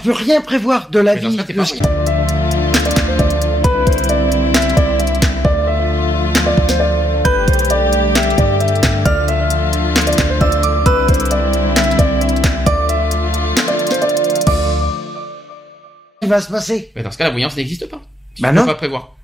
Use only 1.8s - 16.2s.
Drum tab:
CC |------------------------------------------------------------------------------------------------|------------------------------------------------------------------------------------------------|------------------------------------------------------------------------------------------------|------------------------------------------------------------------------------------------------|
HH |x-----------x-----------x-----------x-----------x--x--x--x--x-----------x-----x-----x-----------|x-----------x--x--x--x--x-----------x-----------x---x---x---x-----------x---x---x---x-----------|------------------------------------------------------------------------------------------------|x-----------x--x--x--x--x-----------x-----------x---x---x---x-----------x---x---x---x-----------|
CP |------------------------------------------------x-----------x-----------------------------------|------------------------------------------------x-----------------------------------x-----------|------------------------------------------------x-----------------------------------------------|------------------------------------------------x-----------------------------------x-----------|
SD |------------------------------------------------o-----------o-----------------------------------|------------------------------------------------o-----------------------------------o-----------|------------------------------------------------o-----------------o-----------------------------|------------------------------------------------o-----------------------------------o-----------|
BD |o-----------------------------------------------------------o-----------o-----------------------|o-----------o-----------------------------------------------o-----------------------o-----------|o-----------------------------------------------------------o-----------------------------------|o-----------o-----------------------------------------------o-----------------------o-----------|

CC |------------------------------------------------------------------------------------------------|------------------------------------------------------------------------------------------------|------------------------------------------------------------------------------------------------|x-----------------------------------------------------------------------------------------------|
HH |x-----------x-----------x-----------x-----------x--x--x--x--x-----------x-----x-----x-----------|x-----------x--x--x--x--x-----------x-----------x---x---x---x-----------x---x---x---x-----------|x-----------x-----------x-----------x-----------x-----x-----x---x---x---x---x---x---x--x--x--x--|------------------------------------------------------------------------------------------------|
CP |------------------------------------------------x-----------x-----------------------------------|------------------------------------------------x-----------------------------------x-----------|------------------------------------------------x-----------------------------------------------|------------------------------------------------------------------------------------------------|
SD |------------------------------------------------o-----------o-----------------------------------|------------------------------------------------o-----------------------------------o-----------|------------------------------------------------o-----------------o-----------------------------|------------------------------------------------------------------------------------------------|
BD |o-----------------------------------------------------------o-----------o-----------------------|o-----------o-----------------------------------------------o-----------------------o-----------|o-----------------------------------------------------------------------------------------------|o-----------------------------------------------------------------------------------------------|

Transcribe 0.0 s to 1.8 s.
peux rien prévoir de la Mais dans vie ce cas, t'es de pas ce qui